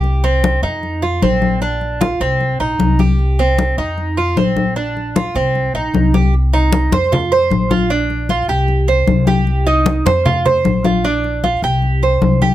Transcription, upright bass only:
\new Staff \with { instrumentName = "Upright bass" } { \clef bass \time 4/4 \key c \minor \tempo 4 = 153 c,4. f,4. bes,,4~ | bes,,4. c,4 bes,,8 c,4~ | c,4. f,4. bes,,4~ | bes,,4. c,4 bes,,8 c,4~ |
c,4. f,4. bes,,4~ | bes,,4. c,4. c,4~ | c,4. f,4. bes,,4~ | bes,,4. c,4. c,4 | }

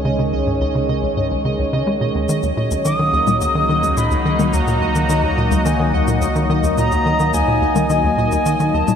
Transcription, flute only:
\new Staff \with { instrumentName = "Flute" } { \time 4/4 \key dis \phrygian \tempo 4 = 107 r1 | r4 dis'''4 dis'''4 b''4 | ais''2 gis''8 fis''4 r8 | ais''4 gis''4 gis''4. a''8 | }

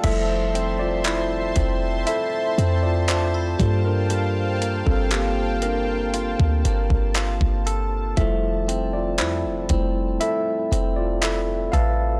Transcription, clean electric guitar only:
\new Staff \with { instrumentName = "Clean electric guitar" } { \time 4/4 \key f \major \tempo 4 = 59 f8 c'8 e'8 c'8 e'8 c'8 d'16 e'16 g8 | g8 bes8 f'8 bes8 f'8 bes8 f'8 a'8 | f8 c'8 e'8 c'8 e'8 c'8 e'8 a'8 | }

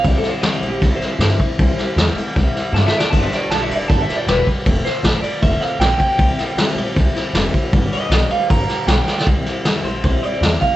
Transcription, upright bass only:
\new Staff \with { instrumentName = "Upright bass" } { \clef bass \time 4/4 \key c \major \tempo 4 = 156 c,8 r8 e,8 bes,,8 c,8 r8 g,8 r8 | c,8 r8 e,8 r8 c,8 r8 g,8 r8 | g,,8 r8 b,,8 f,,8 g,,8 r8 e,,8 r8 | f,,8 r8 a,,8 r8 f,,8 r8 bes,,8 r8 |
c,8 r8 e,8 bes,,8 c,8 r8 f,,8 r8 | g,,8 r8 b,,8 r8 g,,8 r8 b,,8 r8 | c,8 r8 e,8 bes,,8 c,8 r8 e,8 r8 | }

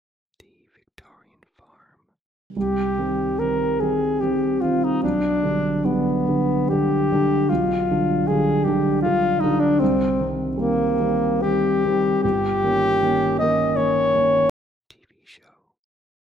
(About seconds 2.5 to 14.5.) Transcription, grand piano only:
\new Staff \with { instrumentName = "Grand piano" } { \clef bass \time 3/4 \key c \minor \tempo 4 = 76 c,8 <ees g c'>8 <ees g c'>8 <ees g c'>8 <ees g c'>8 <ees g c'>8 | b,,8 <d g d'>8 <d g d'>8 <d g d'>8 <d g d'>8 <d g d'>8 | b,,8 <d g d'>8 <d g d'>8 <d g d'>8 <d g d'>8 <d g d'>8 | c,8 <ees g c'>8 <ees g c'>8 <ees g c'>8 <ees g c'>8 <ees g c'>8 |
\key dis \phrygian g,,8 <dis ais cis'>8 <dis ais cis'>8 <dis ais cis'>8 <dis ais cis'>8 <dis ais cis'>8 | }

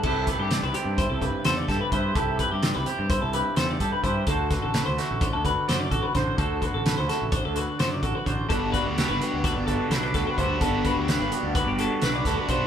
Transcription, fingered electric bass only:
\new Staff \with { instrumentName = "Fingered electric bass" } { \clef bass \time 9/8 \key c \lydian \tempo 4. = 85 c,8. g,8 c,16 r16 g,8 c,8 r16 e,8 g,16 r16 g,8 | c,8. g,8 c,16 r16 g,8 c,8 r16 e,8 g,16 r16 g,8 | d,8. a,,8 d,16 r16 a,,8 d,8 r16 fis,8 a,,16 r16 a,,8 | d,8. a,,8 d,16 r16 a,,8 d,8 r16 fis,8 a,,16 r16 a,,8 |
g,,8. d,8 g,,16 r16 d,8 g,,8 r16 b,,8 d,16 r16 d,8 | g,,8. d,8 g,,16 r16 d,8 g,,8 r16 b,,8 d,16 r16 b,,8 | }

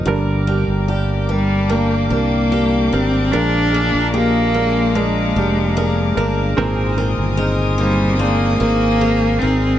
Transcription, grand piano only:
<<
  \new Staff \with { instrumentName = "Grand piano" } { \time 4/4 \key g \phrygian \tempo 4 = 74 <g d' bes'>8 <g d' g'>8 <g d' g'>8 <g d' bes'>8 <g d' bes'>8 <g d' bes'>8 <g d' bes'>8 <g d' bes'>8 | <aes d' bes'>8 <aes d' aes'>8 <aes d' g'>8 <aes d' bes'>8 <aes d' bes'>8 <aes d' g'>8 <aes d' bes'>8 <aes d' bes'>8 | <aes c' bes'>8 <aes c' bes'>8 <aes c' ees'>8 <bes c' c''>8 <aes c' d'>8 <aes c' bes'>8 <aes c' aes'>8 <aes c' bes'>8 | }
  \new Staff \with { instrumentName = "Grand piano" } { \clef bass \time 4/4 \key g \phrygian <g, d>4. r2 r8 | <bes, f>4. r2 r8 | <bes, ees>4. r2 r8 | }
>>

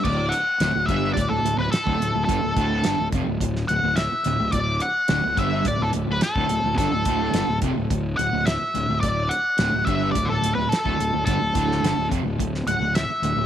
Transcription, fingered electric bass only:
\new Staff \with { instrumentName = "Fingered electric bass" } { \clef bass \time 4/4 \key d \major \tempo 4 = 107 d,,8 r8 d,,16 d,,16 g,,8 d,,16 d,,16 d,,16 d,,16 r16 d,,16 d,,16 d,,16 | g,,16 d,,16 d,,8 g,,16 d,,16 f,,16 d,,16 d,,8 d,,16 d,,8 r16 d,,16 d,,16 | d,,8 r8 d,,16 d,,16 g,,8 d,,16 d,,16 d,,16 d,,16 r16 d,,16 d,,16 d,,16 | g,,16 d,,16 d,,8 g,,16 d,,16 f,,16 d,,16 d,,8 d,,16 d,,8 r16 d,,16 d,,16 |
d,,8 r8 d,,16 d,,16 g,,8 d,,16 d,,16 d,,16 d,,16 r16 d,,16 d,,16 d,,16 | g,,16 d,,16 d,,8 g,,16 d,,16 f,,16 d,,16 d,,8 d,,16 d,,8 r16 d,,16 d,,16 | }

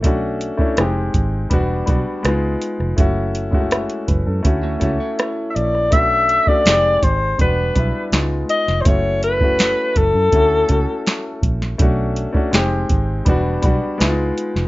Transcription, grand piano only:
\new Staff \with { instrumentName = "Grand piano" } { \time 4/4 \key b \minor \tempo 4 = 82 << { r1 | r4 e''8 b'16 <cis' a'>8 r4. r16 | r1 | r1 |
r1 | } \\ { <a cis' d' fis'>8. <a cis' d' e'>16 <aes c' ees' g'>8. r16 <g b d' fis'>8 <g b d' fis'>8 <gis b dis' eis'>8. r16 | <a cis' e' fis'>8. <gis a cis' e' fis'>4~ <gis a cis' e' fis'>16 <a cis' e' fis'>8 <a cis' e' fis'>4~ <a cis' e' fis'>16 r16 | <a cis' d' fis'>8. <a cis' d' fis'>16 <aes c' ees' g'>8. r16 <g b d' fis'>8 <g b d' e'>8 <gis b dis' eis'>8. r16 | <a cis' e' fis'>8. <a cis' e' fis'>4~ <a cis' e' fis'>16 <a cis' e' fis'>8 <a cis' e' fis'>4~ <a cis' e' fis'>16 r16 |
<a cis' d' fis'>8. <a cis' d' fis'>16 <aes c' ees' g'>8. r16 <g b d' fis'>8 <g b d' fis'>8 <gis b dis' e' eis'>8. r16 | } >> }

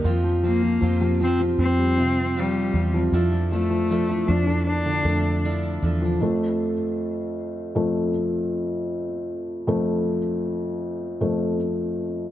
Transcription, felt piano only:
\new Staff \with { instrumentName = "Felt piano" } { \clef bass \time 4/4 \key f \major \tempo 4 = 78 f'16 f16 f16 f16 f16 f16 f16 f16 c'16 g16 c4~ c16 f16 | f'16 f16 f16 f16 f16 f16 f16 f16 d'16 d16 a4~ a16 f16 | <f, f a>8. r4 r16 <f, f a>8 r4. | r8 <f, f a>8. r4 r16 <f, f a>8 r4 | }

